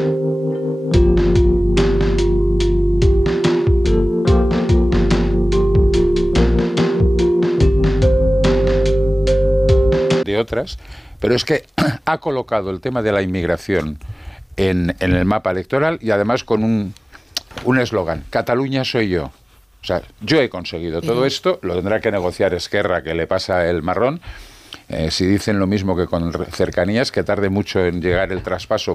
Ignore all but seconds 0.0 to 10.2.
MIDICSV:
0, 0, Header, 1, 5, 480
1, 0, Start_track
1, 0, Key_signature, -2, "minor"
1, 0, Tempo, 833333
1, 540, Time_signature, 4, 2, 24, 8
1, 5895, End_track
2, 0, Start_track
2, 0, Title_t, "Celesta"
2, 0, Program_c, 0, 8
2, 0, Control_c, 0, 64, 127
2, 0, Note_on_c, 0, 67, 72
2, 0, Note_on_c, 0, 72, 98
2, 538, Note_on_c, 0, 65, 107
2, 548, Note_off_c, 0, 67, 0
2, 548, Control_c, 0, 64, 0
2, 552, Note_off_c, 0, 72, 0
2, 635, Control_c, 0, 64, 127
2, 768, Note_off_c, 0, 65, 0
2, 776, Note_on_c, 0, 65, 78
2, 903, Note_off_c, 0, 65, 0
2, 1018, Note_on_c, 0, 67, 108
2, 1144, Note_off_c, 0, 67, 0
2, 1258, Note_on_c, 0, 65, 93
2, 1488, Note_off_c, 0, 65, 0
2, 1498, Note_on_c, 0, 65, 81
2, 1624, Note_off_c, 0, 65, 0
2, 1737, Note_on_c, 0, 67, 96
2, 1863, Note_off_c, 0, 67, 0
2, 1978, Note_on_c, 0, 65, 92
2, 2208, Note_off_c, 0, 65, 0
2, 2219, Note_on_c, 0, 65, 72
2, 2344, Note_off_c, 0, 65, 0
2, 2460, Note_on_c, 0, 67, 99
2, 2585, Note_off_c, 0, 67, 0
2, 2702, Note_on_c, 0, 65, 101
2, 2930, Note_off_c, 0, 65, 0
2, 2943, Note_on_c, 0, 65, 81
2, 3066, Note_off_c, 0, 65, 0
2, 3183, Note_on_c, 0, 67, 102
2, 3306, Note_off_c, 0, 67, 0
2, 3423, Note_on_c, 0, 65, 98
2, 3650, Note_off_c, 0, 65, 0
2, 3902, Note_on_c, 0, 67, 103
2, 4026, Note_off_c, 0, 67, 0
2, 4144, Note_on_c, 0, 65, 96
2, 4371, Note_off_c, 0, 65, 0
2, 4381, Note_on_c, 0, 67, 87
2, 4387, Control_c, 0, 64, 0
2, 4471, Control_c, 0, 64, 127
2, 4506, Note_off_c, 0, 67, 0
2, 4621, Note_on_c, 0, 72, 104
2, 4745, Note_off_c, 0, 72, 0
2, 4859, Note_on_c, 0, 67, 103
2, 5089, Note_off_c, 0, 67, 0
2, 5103, Note_on_c, 0, 67, 74
2, 5226, Note_off_c, 0, 67, 0
2, 5340, Note_on_c, 0, 72, 100
2, 5465, Note_off_c, 0, 72, 0
2, 5581, Note_on_c, 0, 67, 103
2, 5809, Note_off_c, 0, 67, 0
2, 5819, Note_on_c, 0, 67, 80
2, 5895, Note_off_c, 0, 67, 0
2, 5895, End_track
3, 0, Start_track
3, 0, Title_t, "Tine electric piano"
3, 0, Program_c, 1, 4
3, 0, Control_c, 1, 64, 127
3, 0, Note_on_c, 1, 51, 77
3, 0, Note_on_c, 1, 60, 71
3, 0, Note_on_c, 1, 70, 85
3, 61, Note_off_c, 1, 60, 0
3, 68, Note_off_c, 1, 70, 0
3, 526, Note_on_c, 1, 53, 77
3, 538, Note_on_c, 1, 58, 69
3, 548, Control_c, 1, 64, 0
3, 550, Note_off_c, 1, 51, 0
3, 554, Note_on_c, 1, 67, 84
3, 641, Control_c, 1, 64, 127
3, 2187, Note_off_c, 1, 53, 0
3, 2193, Note_off_c, 1, 58, 0
3, 2201, Note_off_c, 1, 67, 0
3, 2216, Note_on_c, 1, 53, 77
3, 2221, Note_on_c, 1, 58, 68
3, 2228, Note_on_c, 1, 69, 85
3, 2324, Note_off_c, 1, 53, 0
3, 2327, Note_off_c, 1, 58, 0
3, 2330, Note_off_c, 1, 69, 0
3, 2449, Note_on_c, 1, 53, 104
3, 2461, Note_on_c, 1, 58, 90
3, 2475, Note_on_c, 1, 67, 107
3, 3628, Note_off_c, 1, 53, 0
3, 3634, Note_off_c, 1, 58, 0
3, 3641, Note_off_c, 1, 67, 0
3, 3647, Note_on_c, 1, 53, 80
3, 3664, Note_on_c, 1, 58, 76
3, 3677, Note_on_c, 1, 70, 88
3, 4347, Note_off_c, 1, 53, 0
3, 4356, Note_off_c, 1, 58, 0
3, 4362, Note_off_c, 1, 70, 0
3, 4366, Note_on_c, 1, 51, 79
3, 4381, Note_on_c, 1, 60, 71
3, 4386, Control_c, 1, 64, 0
3, 4395, Note_on_c, 1, 67, 79
3, 4487, Control_c, 1, 64, 127
3, 5895, Note_off_c, 1, 51, 0
3, 5895, Note_off_c, 1, 60, 0
3, 5895, Note_off_c, 1, 67, 0
3, 5895, End_track
4, 0, Start_track
4, 0, Title_t, "Analog synth bass"
4, 0, Program_c, 2, 38
4, 543, Note_on_c, 2, 31, 98
4, 888, Note_off_c, 2, 31, 0
4, 919, Note_on_c, 2, 31, 88
4, 1850, Note_off_c, 2, 31, 0
4, 2225, Note_on_c, 2, 31, 93
4, 2338, Note_off_c, 2, 31, 0
4, 2839, Note_on_c, 2, 31, 89
4, 3403, Note_off_c, 2, 31, 0
4, 3426, Note_on_c, 2, 26, 95
4, 3637, Note_off_c, 2, 26, 0
4, 3663, Note_on_c, 2, 34, 97
4, 3777, Note_off_c, 2, 34, 0
4, 4383, Note_on_c, 2, 31, 95
4, 4728, Note_off_c, 2, 31, 0
4, 4756, Note_on_c, 2, 31, 88
4, 5688, Note_off_c, 2, 31, 0
4, 5895, End_track
5, 0, Start_track
5, 0, Title_t, "Drums"
5, 539, Note_on_c, 9, 42, 82
5, 541, Note_on_c, 9, 36, 106
5, 597, Note_off_c, 9, 42, 0
5, 598, Note_off_c, 9, 36, 0
5, 676, Note_on_c, 9, 38, 49
5, 733, Note_off_c, 9, 38, 0
5, 780, Note_on_c, 9, 36, 82
5, 780, Note_on_c, 9, 42, 67
5, 838, Note_off_c, 9, 36, 0
5, 838, Note_off_c, 9, 42, 0
5, 1021, Note_on_c, 9, 42, 87
5, 1025, Note_on_c, 9, 38, 113
5, 1078, Note_off_c, 9, 42, 0
5, 1082, Note_off_c, 9, 38, 0
5, 1157, Note_on_c, 9, 38, 53
5, 1214, Note_off_c, 9, 38, 0
5, 1259, Note_on_c, 9, 42, 67
5, 1317, Note_off_c, 9, 42, 0
5, 1500, Note_on_c, 9, 42, 93
5, 1558, Note_off_c, 9, 42, 0
5, 1738, Note_on_c, 9, 42, 67
5, 1741, Note_on_c, 9, 36, 98
5, 1796, Note_off_c, 9, 42, 0
5, 1798, Note_off_c, 9, 36, 0
5, 1878, Note_on_c, 9, 38, 52
5, 1936, Note_off_c, 9, 38, 0
5, 1981, Note_on_c, 9, 42, 90
5, 1985, Note_on_c, 9, 38, 116
5, 2039, Note_off_c, 9, 42, 0
5, 2043, Note_off_c, 9, 38, 0
5, 2113, Note_on_c, 9, 36, 83
5, 2171, Note_off_c, 9, 36, 0
5, 2221, Note_on_c, 9, 42, 64
5, 2278, Note_off_c, 9, 42, 0
5, 2461, Note_on_c, 9, 36, 107
5, 2462, Note_on_c, 9, 42, 82
5, 2519, Note_off_c, 9, 36, 0
5, 2520, Note_off_c, 9, 42, 0
5, 2597, Note_on_c, 9, 38, 41
5, 2655, Note_off_c, 9, 38, 0
5, 2701, Note_on_c, 9, 36, 91
5, 2702, Note_on_c, 9, 42, 67
5, 2759, Note_off_c, 9, 36, 0
5, 2759, Note_off_c, 9, 42, 0
5, 2835, Note_on_c, 9, 38, 52
5, 2893, Note_off_c, 9, 38, 0
5, 2940, Note_on_c, 9, 42, 88
5, 2944, Note_on_c, 9, 38, 111
5, 2997, Note_off_c, 9, 42, 0
5, 3001, Note_off_c, 9, 38, 0
5, 3179, Note_on_c, 9, 42, 66
5, 3237, Note_off_c, 9, 42, 0
5, 3312, Note_on_c, 9, 36, 96
5, 3370, Note_off_c, 9, 36, 0
5, 3419, Note_on_c, 9, 42, 95
5, 3477, Note_off_c, 9, 42, 0
5, 3550, Note_on_c, 9, 42, 43
5, 3608, Note_off_c, 9, 42, 0
5, 3659, Note_on_c, 9, 42, 73
5, 3663, Note_on_c, 9, 38, 102
5, 3717, Note_off_c, 9, 42, 0
5, 3721, Note_off_c, 9, 38, 0
5, 3794, Note_on_c, 9, 38, 46
5, 3852, Note_off_c, 9, 38, 0
5, 3900, Note_on_c, 9, 42, 92
5, 3904, Note_on_c, 9, 38, 124
5, 3958, Note_off_c, 9, 42, 0
5, 3962, Note_off_c, 9, 38, 0
5, 4032, Note_on_c, 9, 36, 88
5, 4090, Note_off_c, 9, 36, 0
5, 4140, Note_on_c, 9, 42, 68
5, 4198, Note_off_c, 9, 42, 0
5, 4278, Note_on_c, 9, 38, 44
5, 4335, Note_off_c, 9, 38, 0
5, 4380, Note_on_c, 9, 42, 85
5, 4381, Note_on_c, 9, 36, 99
5, 4438, Note_off_c, 9, 36, 0
5, 4438, Note_off_c, 9, 42, 0
5, 4516, Note_on_c, 9, 38, 51
5, 4574, Note_off_c, 9, 38, 0
5, 4620, Note_on_c, 9, 36, 84
5, 4620, Note_on_c, 9, 42, 67
5, 4677, Note_off_c, 9, 42, 0
5, 4678, Note_off_c, 9, 36, 0
5, 4862, Note_on_c, 9, 42, 87
5, 4866, Note_on_c, 9, 38, 116
5, 4919, Note_off_c, 9, 42, 0
5, 4923, Note_off_c, 9, 38, 0
5, 4996, Note_on_c, 9, 38, 54
5, 5053, Note_off_c, 9, 38, 0
5, 5101, Note_on_c, 9, 42, 68
5, 5159, Note_off_c, 9, 42, 0
5, 5340, Note_on_c, 9, 42, 91
5, 5398, Note_off_c, 9, 42, 0
5, 5581, Note_on_c, 9, 36, 93
5, 5581, Note_on_c, 9, 42, 65
5, 5638, Note_off_c, 9, 42, 0
5, 5639, Note_off_c, 9, 36, 0
5, 5716, Note_on_c, 9, 38, 54
5, 5774, Note_off_c, 9, 38, 0
5, 5820, Note_on_c, 9, 42, 85
5, 5824, Note_on_c, 9, 38, 119
5, 5878, Note_off_c, 9, 42, 0
5, 5882, Note_off_c, 9, 38, 0
5, 5895, End_track
0, 0, End_of_file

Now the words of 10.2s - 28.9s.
de otras, pero es que ha colocado el tema de la inmigración en, en el mapa electoral y además con un eslogan, Cataluña soy yo. O sea, yo he conseguido todo esto, lo tendrá que negociar Esquerra, que le pasa el marrón. Eh, si dicen lo mismo que con cercanías, que tarde mucho en llegar el traspaso,